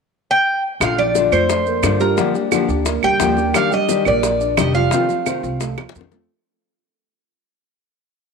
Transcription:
0.31 G5
0.80 A#1 D3 A3 D4 F4 F5, high bongo, claves, maracas
0.98 F3 A3 D4 F4 D5, maracas
1.15 D3 A3 D4 F4, high bongo, maracas
1.32 F2 A3 D4 F4 A4 C5, claves, maracas
1.49 muted nylon-string guitar stroke, high bongo, maracas
1.66 A#3 A#4, maracas
1.83 G2 D3 A3 D4 F4, high bongo, low bongo, claves, maracas
2.00 G3 A3 D4 F4 G4 A#4, maracas
2.17 D3 F3 G3 A#3 D4 G4, high bongo, maracas
2.34 A#3 D4 G4, high bongo, maracas
2.51 D3 F3 A#3 D4 G4 D5, high bongo, claves, maracas
2.68 D2 A#3 D4 G4, maracas
2.85 A#3 A#4, muted nylon-string guitar stroke, high bongo, maracas
3.03 D2 G3 G4 G5, high bongo, claves, maracas
3.20 D#2 D3 F3 A#3 D4 G4, high bongo, low bongo, maracas
3.37 A#3 D4 G4 A#4, high bongo, maracas
3.53 D#3 G3 D4 G4 F5, high bongo, claves, maracas
3.71 G3 D4 G4 D#5, maracas
3.88 D#3 G3 D4 G4, high bongo, maracas
4.05 A#1 G3 A#3 D4 G4 A#4 D5, claves, maracas
4.22 muted nylon-string guitar stroke, high bongo, maracas
4.40 D4 D5, maracas
4.57 F1 D#3 G3 D4 G4 D#5, high bongo, low bongo, claves, maracas
4.74 F3 G3 D4 F4 G4 F5, maracas
4.91 C3 D#3 F3 A3 C4 F4, high bongo, maracas
5.09 A3 C4 F4, high bongo, maracas
5.26 C3 D#3 A3 C4 F4 C5, high bongo, claves, maracas
5.43 C2 A3 C4 F4, maracas
5.60 A3 A4, muted nylon-string guitar stroke, high bongo, maracas
5.78 D#2 F3 F4, high bongo, claves, maracas
5.89 high bongo
5.95 F2 C3 D#3 A3 C4 F4, maracas
6.01 low bongo
6.12 A3 C4 F4 A4, low bongo, maracas

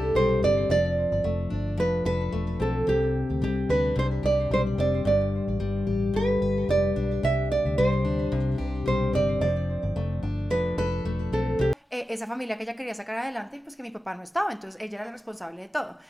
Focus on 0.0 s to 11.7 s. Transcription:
Already playing: C2 C3 G3 D4 G4 A4
0.15 B1 G3 C5
0.42 G1 C4 D5
0.69 F1 F3 D5
1.12 G1
1.24 F1 A3
1.50 G1 D4
1.78 F1 F3 B4
2.05 F1 A4 B4
2.32 E1 A3
2.60 B1 C4 A4
2.87 C2 C3 G4
3.30 D2
3.42 C2 G3 G4
3.69 D2 D4 B4
3.96 C2 C3 C5
4.23 C2 G4 D5
4.51 B1 G3 C5
4.78 F1 C4 D5
5.05 G1 G2 D5
5.48 A1
5.60 G1 G3
5.87 A1 G4
6.14 G1 G2 B4
6.41 G1 B4
6.69 F1 G3 D5
6.96 B1 D4
7.23 C2 C3 E5
7.52 D5
7.65 D2
7.78 C2 G3 C5
8.05 D2 D4
8.32 C2 C3
8.58 C2 G4
8.86 B1 G3 C5
9.13 G1 C4 D5
9.41 F1 F3 D5
9.83 G1
9.96 F1 A3
10.23 G1 D4
10.50 F1 F3 B4
10.77 F1 A4 B4
11.05 E1 A3
11.32 B1 C4 A4
11.59 C2 C3 G4

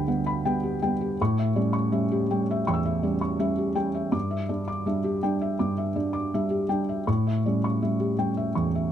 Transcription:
Already playing: D2 G2 G3 B3 G4 F#5 G5 B5
0.07 G3 B3 F#5
0.26 B5
0.45 G3 B3 G5
0.63 G4
0.82 G3 B3 G5
1.01 G4
1.21 A2 C#6
1.39 E5
1.56 G3 C#4 D5
1.73 C#6
1.92 G3 C#4 E5
2.11 G4
2.30 G3 C#4 G5
2.51 E5
2.67 E2 G5 C#6
2.74 E6
2.85 E5
3.03 G3 C#4 D5
3.21 C#6
3.39 G3 C#4 E5
3.58 G4
3.75 G3 C#4 G5
3.95 E5
4.12 G2 D6
4.31 E5
4.49 G3 D4 D5
4.68 D6
4.86 G3 D4 E5
5.04 G4
5.23 G3 D4 G5
5.41 E5
5.59 G2 D6
5.78 E5
5.96 G3 D4 D5
6.13 D6
6.34 G3 D4 E5
6.50 G4
6.69 G3 D4 G5
6.89 E5
7.07 A2 C#6
7.27 E5
7.46 G3 C#4 D5
7.64 C#6
7.82 G3 C#4 E5
8.00 G4
8.19 G3 C#4 G5
8.37 E5
8.55 E2 C#6
8.75 E5

